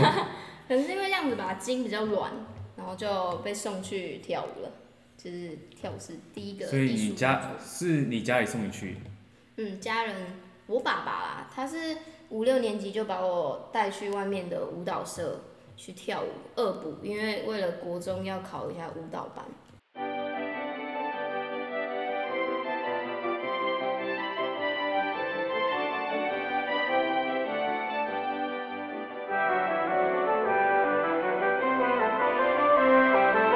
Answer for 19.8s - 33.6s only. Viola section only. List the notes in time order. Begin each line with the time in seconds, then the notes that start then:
19.96 B3 D4
20.16 B3 D4
20.35 B3 D4
20.54 C4 D4
20.73 C4 D4
20.92 C4 D4
21.12 B3 D4
21.31 B3 D4
21.50 B3 D4
21.69 B3 D4
21.88 B3 D4
22.07 B3 D4
22.27 B3 E4
22.47 B3 E4
22.65 B3 E4
22.84 B3 F4
23.04 B3 F4
23.22 B3 F4
23.41 G3 E4
23.60 G3 E4
23.80 G3 E4
23.99 G3 E4
24.17 G3 E4
24.37 G3 E4
24.56 G3 D4
24.76 G3 D4
24.95 G3 D4
25.14 E3 E4
25.33 E3 E4
25.52 E3 E4
25.71 A3 D4
25.90 A3 D4
26.10 A3 D4
26.30 B3 D4
26.48 B3 D4
26.68 B3 D4
26.88 C4 G4
27.07 C4 G4
27.27 C4 G4
27.47 A3 D4
27.67 A3 D4
27.87 A3 D4
28.07 B3 D4
28.28 B3 D4
28.49 B3 D4
28.69 B3 D4
28.89 B3 D4
29.09 B3 D4
29.29 E5
29.88 D5
30.46 B4
31.61 C5
32.19 D5
32.77 E5
33.34 C5